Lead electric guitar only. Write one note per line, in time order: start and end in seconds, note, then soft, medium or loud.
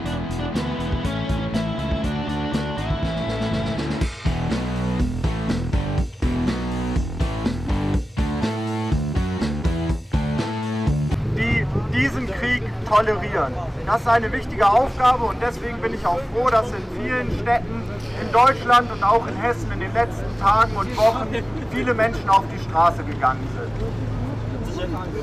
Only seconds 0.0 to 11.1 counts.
0.06 0.12 D4 medium
0.40 0.45 D4 medium
0.55 0.87 B3 medium
0.88 1.05 B3 medium
1.06 1.37 C#4 medium
1.38 1.43 C#4 medium
1.54 1.78 E4 loud
1.79 2.03 E4 loud
2.04 2.26 D4 medium
2.28 2.51 D4 medium
2.53 2.77 D4 medium
2.78 3.72 E4 medium